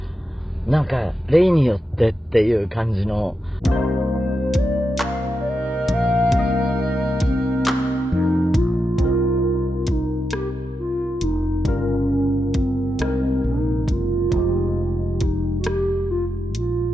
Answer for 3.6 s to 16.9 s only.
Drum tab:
HH |x-xx-x|x-xx-x|x-xx-x|x-xx-x|
CP |---x--|---x--|------|------|
SD |------|------|---r--|---r--|
BD |o-o---|o-o--o|o-o---|o-o--o|

HH |x-xx-x|
CP |------|
SD |---r--|
BD |o-o---|